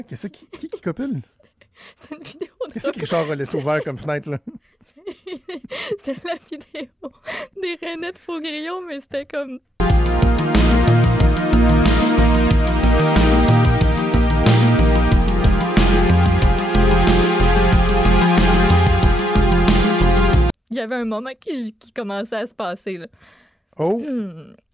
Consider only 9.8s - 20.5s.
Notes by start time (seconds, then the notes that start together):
Already playing: F4
9.90 A#1 D#3 A#3 D#4, kick, closed hi-hat
10.06 F3, closed hi-hat
10.22 A#1 A#3, kick, closed hi-hat
10.39 D#3, closed hi-hat
10.55 A#1 F3, snare, closed hi-hat
10.71 A#3, closed hi-hat
10.87 A#2 D#3, closed hi-hat
11.04 F3, kick, closed hi-hat
11.20 A#1 D#3, kick, closed hi-hat
11.36 F3, closed hi-hat
11.53 A#1 A#3, closed hi-hat
11.69 D#3, closed hi-hat
11.85 A#1 F3, snare, closed hi-hat
12.02 A#3, closed hi-hat
12.18 A#1 D#3, closed hi-hat
12.34 F3, closed hi-hat
12.51 A#1 D#3 G4, kick, closed hi-hat
12.67 F3, closed hi-hat
12.83 A#1 A#3, closed hi-hat
12.99 D#3, closed hi-hat
13.16 A#1 F3, snare, closed hi-hat
13.32 A#3, closed hi-hat
13.48 A#2 D#3, closed hi-hat
13.65 F3, kick, closed hi-hat
13.81 A#1 D#3, kick, closed hi-hat
13.97 F3, closed hi-hat
14.14 A#1 A#3, kick, closed hi-hat
14.30 D#3, closed hi-hat
14.46 A#2 F3, snare, closed hi-hat
14.62 A#3, closed hi-hat
14.79 A#1 D#3, closed hi-hat
14.95 F3, closed hi-hat
15.11 F1 F3 F4 G4 G#4, kick, closed hi-hat
15.28 G3, closed hi-hat
15.44 F1 G#3, kick, closed hi-hat
15.61 F3, closed hi-hat
15.77 F1 G3, snare, closed hi-hat
15.93 G#3, closed hi-hat
16.09 F2 F3, closed hi-hat
16.26 G3, kick, closed hi-hat
16.42 F1 F3, kick, closed hi-hat
16.59 G3, closed hi-hat
16.75 F1 G#3, closed hi-hat
16.91 F3, closed hi-hat
17.07 F1 G3, snare, closed hi-hat
17.24 G#3, closed hi-hat
17.40 F1 F3, closed hi-hat
17.56 G3, closed hi-hat
17.72 F1 F3, kick, closed hi-hat
17.89 G3, closed hi-hat
18.05 F1 G#3, closed hi-hat
18.22 F3, closed hi-hat
18.38 F1 G3, snare, closed hi-hat
18.54 G#3, closed hi-hat
18.70 F2 F3, closed hi-hat
18.87 G3, kick, closed hi-hat
19.03 F1 F3, kick, closed hi-hat
19.19 G3, closed hi-hat
19.35 F1 G#3, kick, closed hi-hat
19.52 F3, closed hi-hat
19.68 F1 G3, snare, closed hi-hat
19.84 G#3, closed hi-hat
20.01 F1 F3, closed hi-hat
20.17 G3, closed hi-hat
20.33 A#1 D#3 A#3 D#4, kick, closed hi-hat